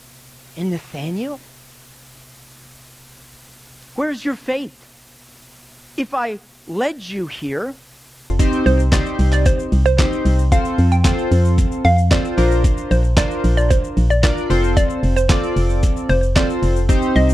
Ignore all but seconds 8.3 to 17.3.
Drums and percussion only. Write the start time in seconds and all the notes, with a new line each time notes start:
8.39 kick, closed hi-hat, shaker
8.53 shaker
8.66 open hi-hat, shaker
8.79 shaker
8.92 kick, snare, clap, closed hi-hat, shaker
9.06 shaker
9.19 open hi-hat, shaker
9.32 clap, shaker
9.46 kick, closed hi-hat, shaker
9.59 shaker
9.72 open hi-hat, shaker
9.85 shaker
9.99 kick, snare, clap, closed hi-hat, shaker
10.12 shaker
10.26 open hi-hat, shaker
10.39 shaker
10.52 kick, closed hi-hat, shaker
10.65 shaker
10.78 open hi-hat, shaker
10.92 shaker
11.04 kick, snare, clap, closed hi-hat, shaker
11.18 shaker
11.32 open hi-hat, shaker
11.45 shaker
11.58 kick, closed hi-hat, shaker
11.72 shaker
11.85 open hi-hat, shaker
11.98 shaker
12.11 kick, snare, clap, closed hi-hat, shaker
12.25 shaker
12.38 open hi-hat, shaker
12.51 shaker
12.64 kick, closed hi-hat, shaker
12.77 shaker
12.91 open hi-hat, shaker
13.04 shaker
13.17 kick, snare, clap, closed hi-hat, shaker
13.31 shaker
13.44 open hi-hat, shaker
13.57 shaker
13.70 kick, closed hi-hat, shaker
13.84 shaker
13.97 open hi-hat, shaker
14.10 shaker
14.23 kick, snare, clap, closed hi-hat, shaker
14.37 shaker
14.50 open hi-hat, shaker
14.64 shaker
14.77 kick, closed hi-hat, shaker
14.90 shaker
15.03 open hi-hat, shaker
15.17 shaker
15.29 kick, snare, clap, closed hi-hat, shaker
15.43 shaker
15.57 open hi-hat, shaker
15.70 shaker
15.83 kick, closed hi-hat, shaker
15.97 shaker
16.09 open hi-hat, shaker
16.23 shaker
16.36 kick, snare, clap, closed hi-hat, shaker
16.50 shaker
16.63 open hi-hat, shaker
16.76 shaker
16.89 kick, closed hi-hat, shaker
17.02 shaker
17.16 open hi-hat, shaker
17.29 shaker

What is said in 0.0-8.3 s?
and Nathaniel. Where's your faith? If I led you here,